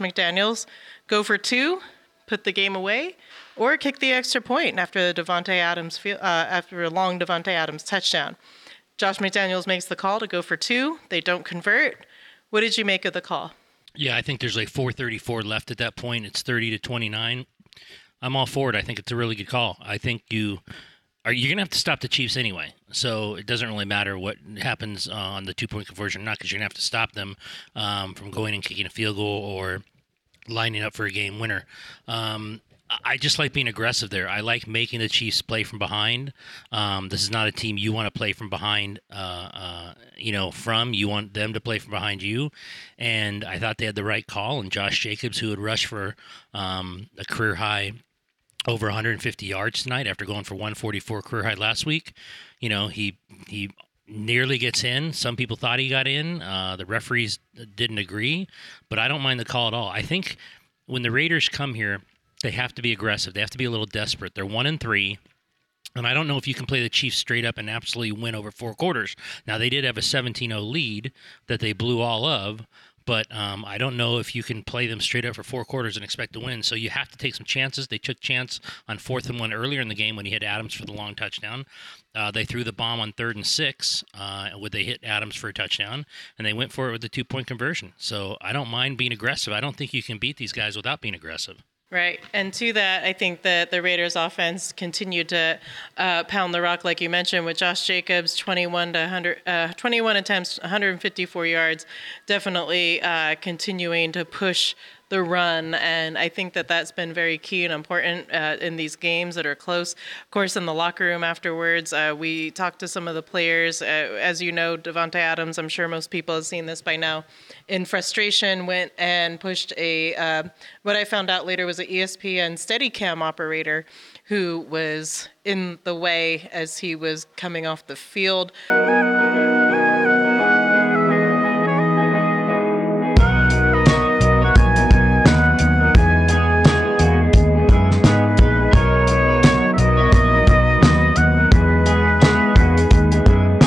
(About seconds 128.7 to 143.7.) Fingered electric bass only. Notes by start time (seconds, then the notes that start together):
133.17 B1
134.20 B1
134.56 A#1
134.91 B1
135.25 D#2
135.60 D#2
135.95 E2
137.00 E2
137.34 D#2
137.69 F#2
138.05 G#2
138.39 A#1
138.73 B1
139.78 B1
140.13 A#1
140.47 B1
140.82 D#2
141.17 D#2
141.51 E2
142.56 E2
142.91 D#2
143.26 F#2
143.61 muted fingered electric bass stroke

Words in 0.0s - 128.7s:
McDaniels. Go for two, put the game away, or kick the extra point after the Davante Adams uh, after a long Davante Adams touchdown. Josh McDaniels makes the call to go for two. They don't convert. What did you make of the call? Yeah, I think there's like 434 left at that point. It's 30 to 29. I'm all for it. I think it's a really good call. I think you are you're to have to stop the Chiefs anyway. So it doesn't really matter what happens on the two point conversion or not, because you're to have to stop them um, from going and kicking a field goal or lining up for a game winner. Um, I just like being aggressive there. I like making the Chiefs play from behind. Um, this is not a team you want to play from behind. Uh, uh, you know, from you want them to play from behind you. And I thought they had the right call. And Josh Jacobs, who had rushed for um, a career high over 150 yards tonight after going for 144 career high last week. You know, he he nearly gets in. Some people thought he got in. Uh, the referees didn't agree, but I don't mind the call at all. I think when the Raiders come here, they have to be aggressive. They have to be a little desperate. They're one and three. And I don't know if you can play the Chiefs straight up and absolutely win over four quarters. Now, they did have a 17 0 lead that they blew all of, but um, I don't know if you can play them straight up for four quarters and expect to win. So you have to take some chances. They took chance on fourth and one earlier in the game when he hit Adams for the long touchdown. Uh, they threw the bomb on third and six uh, when they hit Adams for a touchdown, and they went for it with the two point conversion. So I don't mind being aggressive. I don't think you can beat these guys without being aggressive. Right. And to that, I think that the Raiders offense continued to uh, pound the rock, like you mentioned, with Josh Jacobs, 21 to 100, uh, 21 attempts, 154 yards, definitely uh, continuing to push the run. And I think that that's been very key and important uh, in these games that are close. Of course, in the locker room afterwards, uh, we talked to some of the players. Uh, as you know, Davante Adams, I'm sure most people have seen this by now, in frustration went and pushed a, uh, what I found out later was an ESPN Steadicam operator who was in the way as he was coming off the field.